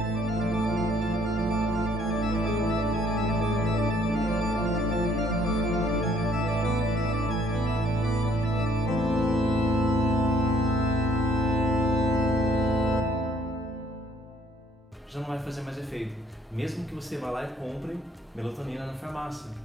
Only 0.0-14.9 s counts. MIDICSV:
0, 0, Header, 1, 2, 480
1, 0, Start_track
1, 0, Key_signature, 0, "minor"
1, 0, Tempo, 484653
1, 43, Time_signature, 4, 2, 24, 8
1, 4362, Tempo, 527704
1, 5322, Tempo, 590551
1, 6282, Tempo, 663717
1, 6762, Tempo, 741656
1, 7242, Tempo, 835655
1, 7722, Tempo, 877193
1, 11026, End_track
2, 0, Start_track
2, 0, Title_t, "Pipe organ"
2, 0, Program_c, 0, 19
2, 37, Note_on_c, 0, 33, 77
2, 37, Note_on_c, 0, 81, 74
2, 38, Note_on_c, 0, 45, 76
2, 147, Note_off_c, 0, 81, 0
2, 159, Note_on_c, 0, 74, 68
2, 268, Note_off_c, 0, 74, 0
2, 279, Note_on_c, 0, 77, 66
2, 362, Note_on_c, 0, 53, 61
2, 388, Note_off_c, 0, 77, 0
2, 403, Note_on_c, 0, 74, 67
2, 505, Note_off_c, 0, 53, 0
2, 510, Note_off_c, 0, 74, 0
2, 526, Note_on_c, 0, 86, 99
2, 528, Note_on_c, 0, 57, 65
2, 632, Note_off_c, 0, 86, 0
2, 640, Note_on_c, 0, 74, 72
2, 668, Note_off_c, 0, 57, 0
2, 684, Note_on_c, 0, 53, 64
2, 748, Note_off_c, 0, 74, 0
2, 758, Note_on_c, 0, 77, 70
2, 825, Note_off_c, 0, 53, 0
2, 866, Note_off_c, 0, 77, 0
2, 881, Note_on_c, 0, 74, 64
2, 988, Note_off_c, 0, 74, 0
2, 1000, Note_on_c, 0, 53, 70
2, 1003, Note_on_c, 0, 81, 72
2, 1109, Note_off_c, 0, 81, 0
2, 1123, Note_on_c, 0, 74, 65
2, 1142, Note_off_c, 0, 53, 0
2, 1228, Note_off_c, 0, 74, 0
2, 1243, Note_on_c, 0, 77, 72
2, 1324, Note_on_c, 0, 53, 66
2, 1348, Note_off_c, 0, 77, 0
2, 1367, Note_on_c, 0, 74, 64
2, 1464, Note_off_c, 0, 53, 0
2, 1470, Note_off_c, 0, 74, 0
2, 1484, Note_on_c, 0, 57, 69
2, 1484, Note_on_c, 0, 86, 79
2, 1589, Note_off_c, 0, 86, 0
2, 1605, Note_on_c, 0, 74, 71
2, 1625, Note_off_c, 0, 57, 0
2, 1649, Note_on_c, 0, 53, 64
2, 1709, Note_off_c, 0, 74, 0
2, 1730, Note_on_c, 0, 77, 76
2, 1787, Note_off_c, 0, 53, 0
2, 1832, Note_off_c, 0, 77, 0
2, 1842, Note_on_c, 0, 74, 73
2, 1916, Note_off_c, 0, 33, 0
2, 1917, Note_off_c, 0, 45, 0
2, 1942, Note_off_c, 0, 74, 0
2, 1969, Note_on_c, 0, 33, 84
2, 1970, Note_on_c, 0, 45, 84
2, 1972, Note_on_c, 0, 80, 78
2, 2073, Note_off_c, 0, 80, 0
2, 2086, Note_on_c, 0, 74, 69
2, 2120, Note_on_c, 0, 62, 70
2, 2189, Note_off_c, 0, 74, 0
2, 2202, Note_on_c, 0, 76, 75
2, 2261, Note_off_c, 0, 62, 0
2, 2281, Note_on_c, 0, 52, 70
2, 2307, Note_off_c, 0, 76, 0
2, 2320, Note_on_c, 0, 74, 74
2, 2421, Note_off_c, 0, 52, 0
2, 2425, Note_off_c, 0, 74, 0
2, 2434, Note_on_c, 0, 56, 73
2, 2435, Note_on_c, 0, 86, 107
2, 2542, Note_off_c, 0, 86, 0
2, 2555, Note_on_c, 0, 74, 76
2, 2576, Note_off_c, 0, 56, 0
2, 2593, Note_on_c, 0, 52, 72
2, 2661, Note_off_c, 0, 74, 0
2, 2671, Note_on_c, 0, 76, 79
2, 2735, Note_off_c, 0, 52, 0
2, 2747, Note_on_c, 0, 62, 76
2, 2778, Note_off_c, 0, 76, 0
2, 2793, Note_on_c, 0, 74, 70
2, 2890, Note_off_c, 0, 33, 0
2, 2890, Note_off_c, 0, 62, 0
2, 2891, Note_off_c, 0, 45, 0
2, 2899, Note_off_c, 0, 74, 0
2, 2910, Note_on_c, 0, 33, 80
2, 2910, Note_on_c, 0, 80, 82
2, 2911, Note_on_c, 0, 45, 81
2, 3016, Note_off_c, 0, 80, 0
2, 3032, Note_on_c, 0, 74, 72
2, 3068, Note_on_c, 0, 56, 75
2, 3136, Note_off_c, 0, 74, 0
2, 3143, Note_on_c, 0, 76, 86
2, 3209, Note_off_c, 0, 56, 0
2, 3222, Note_on_c, 0, 52, 77
2, 3250, Note_off_c, 0, 76, 0
2, 3261, Note_on_c, 0, 74, 72
2, 3365, Note_off_c, 0, 52, 0
2, 3369, Note_off_c, 0, 74, 0
2, 3375, Note_on_c, 0, 86, 93
2, 3378, Note_on_c, 0, 56, 81
2, 3485, Note_off_c, 0, 86, 0
2, 3504, Note_on_c, 0, 74, 81
2, 3523, Note_off_c, 0, 56, 0
2, 3543, Note_on_c, 0, 52, 76
2, 3611, Note_off_c, 0, 74, 0
2, 3621, Note_on_c, 0, 76, 80
2, 3686, Note_off_c, 0, 52, 0
2, 3704, Note_on_c, 0, 62, 85
2, 3730, Note_off_c, 0, 76, 0
2, 3745, Note_on_c, 0, 74, 84
2, 3837, Note_off_c, 0, 33, 0
2, 3837, Note_off_c, 0, 45, 0
2, 3841, Note_off_c, 0, 62, 0
2, 3848, Note_off_c, 0, 74, 0
2, 3866, Note_on_c, 0, 81, 86
2, 3867, Note_on_c, 0, 33, 105
2, 3869, Note_on_c, 0, 45, 99
2, 3975, Note_off_c, 0, 81, 0
2, 3986, Note_on_c, 0, 74, 87
2, 4031, Note_on_c, 0, 62, 82
2, 4097, Note_off_c, 0, 74, 0
2, 4110, Note_on_c, 0, 77, 83
2, 4177, Note_off_c, 0, 62, 0
2, 4197, Note_on_c, 0, 53, 75
2, 4221, Note_off_c, 0, 77, 0
2, 4236, Note_on_c, 0, 74, 87
2, 4344, Note_off_c, 0, 53, 0
2, 4347, Note_off_c, 0, 74, 0
2, 4362, Note_on_c, 0, 57, 81
2, 4363, Note_on_c, 0, 86, 126
2, 4465, Note_off_c, 0, 86, 0
2, 4475, Note_on_c, 0, 74, 91
2, 4499, Note_off_c, 0, 57, 0
2, 4512, Note_on_c, 0, 53, 79
2, 4579, Note_off_c, 0, 74, 0
2, 4591, Note_on_c, 0, 77, 85
2, 4653, Note_off_c, 0, 53, 0
2, 4669, Note_on_c, 0, 62, 84
2, 4697, Note_off_c, 0, 77, 0
2, 4709, Note_on_c, 0, 74, 87
2, 4812, Note_off_c, 0, 62, 0
2, 4816, Note_off_c, 0, 74, 0
2, 4828, Note_on_c, 0, 53, 83
2, 4829, Note_on_c, 0, 81, 98
2, 4937, Note_off_c, 0, 81, 0
2, 4945, Note_on_c, 0, 74, 92
2, 4972, Note_off_c, 0, 53, 0
2, 4985, Note_on_c, 0, 62, 87
2, 5056, Note_off_c, 0, 74, 0
2, 5069, Note_on_c, 0, 77, 93
2, 5134, Note_off_c, 0, 62, 0
2, 5153, Note_on_c, 0, 53, 88
2, 5180, Note_off_c, 0, 77, 0
2, 5191, Note_on_c, 0, 74, 87
2, 5302, Note_off_c, 0, 53, 0
2, 5305, Note_off_c, 0, 74, 0
2, 5316, Note_on_c, 0, 57, 88
2, 5317, Note_on_c, 0, 86, 106
2, 5420, Note_off_c, 0, 86, 0
2, 5430, Note_on_c, 0, 74, 86
2, 5453, Note_off_c, 0, 57, 0
2, 5467, Note_on_c, 0, 53, 85
2, 5534, Note_off_c, 0, 74, 0
2, 5542, Note_on_c, 0, 77, 91
2, 5607, Note_off_c, 0, 53, 0
2, 5623, Note_on_c, 0, 62, 87
2, 5649, Note_off_c, 0, 77, 0
2, 5667, Note_on_c, 0, 74, 89
2, 5753, Note_off_c, 0, 33, 0
2, 5753, Note_off_c, 0, 45, 0
2, 5758, Note_off_c, 0, 62, 0
2, 5768, Note_off_c, 0, 74, 0
2, 5781, Note_on_c, 0, 80, 91
2, 5782, Note_on_c, 0, 33, 101
2, 5782, Note_on_c, 0, 45, 96
2, 5890, Note_off_c, 0, 80, 0
2, 5902, Note_on_c, 0, 74, 87
2, 5944, Note_on_c, 0, 62, 88
2, 6013, Note_off_c, 0, 74, 0
2, 6028, Note_on_c, 0, 76, 87
2, 6092, Note_off_c, 0, 62, 0
2, 6114, Note_on_c, 0, 52, 78
2, 6140, Note_off_c, 0, 76, 0
2, 6149, Note_on_c, 0, 74, 85
2, 6264, Note_off_c, 0, 52, 0
2, 6265, Note_off_c, 0, 74, 0
2, 6283, Note_on_c, 0, 59, 85
2, 6283, Note_on_c, 0, 86, 123
2, 6385, Note_off_c, 0, 86, 0
2, 6398, Note_on_c, 0, 74, 83
2, 6420, Note_off_c, 0, 59, 0
2, 6435, Note_on_c, 0, 52, 80
2, 6503, Note_off_c, 0, 74, 0
2, 6516, Note_on_c, 0, 76, 86
2, 6578, Note_off_c, 0, 52, 0
2, 6598, Note_on_c, 0, 62, 76
2, 6624, Note_off_c, 0, 76, 0
2, 6635, Note_on_c, 0, 74, 81
2, 6745, Note_off_c, 0, 62, 0
2, 6746, Note_off_c, 0, 45, 0
2, 6747, Note_off_c, 0, 33, 0
2, 6747, Note_off_c, 0, 74, 0
2, 6761, Note_on_c, 0, 33, 88
2, 6761, Note_on_c, 0, 45, 87
2, 6761, Note_on_c, 0, 80, 89
2, 6863, Note_off_c, 0, 80, 0
2, 6879, Note_on_c, 0, 74, 75
2, 6915, Note_on_c, 0, 59, 73
2, 6983, Note_off_c, 0, 74, 0
2, 6995, Note_on_c, 0, 76, 78
2, 7058, Note_off_c, 0, 59, 0
2, 7073, Note_on_c, 0, 52, 68
2, 7103, Note_off_c, 0, 76, 0
2, 7114, Note_on_c, 0, 74, 67
2, 7222, Note_off_c, 0, 52, 0
2, 7227, Note_off_c, 0, 74, 0
2, 7235, Note_on_c, 0, 59, 71
2, 7236, Note_on_c, 0, 86, 82
2, 7341, Note_off_c, 0, 86, 0
2, 7352, Note_on_c, 0, 74, 67
2, 7376, Note_off_c, 0, 59, 0
2, 7391, Note_on_c, 0, 52, 64
2, 7460, Note_off_c, 0, 74, 0
2, 7469, Note_on_c, 0, 76, 68
2, 7537, Note_off_c, 0, 52, 0
2, 7552, Note_on_c, 0, 62, 66
2, 7581, Note_off_c, 0, 76, 0
2, 7593, Note_on_c, 0, 74, 73
2, 7694, Note_off_c, 0, 62, 0
2, 7699, Note_off_c, 0, 33, 0
2, 7699, Note_off_c, 0, 45, 0
2, 7701, Note_off_c, 0, 74, 0
2, 7715, Note_on_c, 0, 33, 68
2, 7715, Note_on_c, 0, 40, 60
2, 7716, Note_on_c, 0, 57, 61
2, 7716, Note_on_c, 0, 60, 62
2, 7717, Note_on_c, 0, 52, 62
2, 7717, Note_on_c, 0, 64, 61
2, 9965, Note_off_c, 0, 33, 0
2, 9965, Note_off_c, 0, 40, 0
2, 9966, Note_off_c, 0, 57, 0
2, 9966, Note_off_c, 0, 60, 0
2, 9967, Note_off_c, 0, 52, 0
2, 9967, Note_off_c, 0, 64, 0
2, 11026, End_track
0, 0, End_of_file